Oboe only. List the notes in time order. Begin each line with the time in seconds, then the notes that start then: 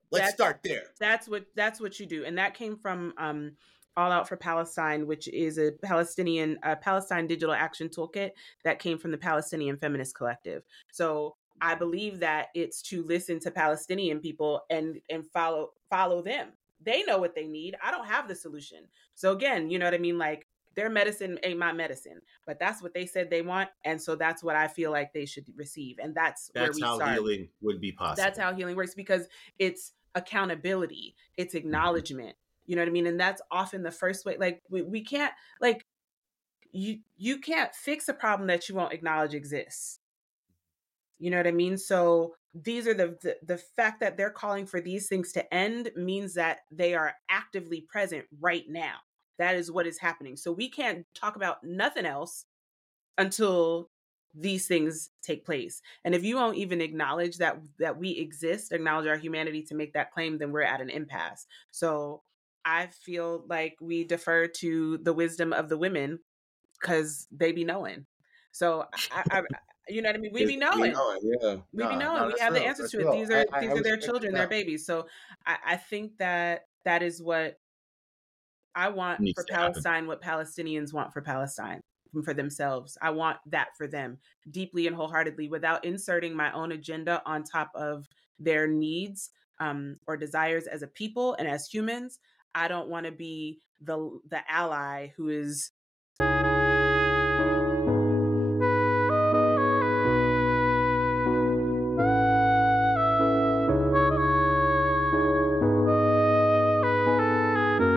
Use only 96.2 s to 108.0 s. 96.20 G#4
96.43 G#4
98.61 B4
99.10 D#5
99.34 D#5
99.57 C#5
99.81 B4
101.99 F#5
102.96 E5
103.93 C#5
104.10 D#5
104.17 C#5
105.86 D#5
106.83 B4
107.19 A4
107.56 G#4
107.80 A#4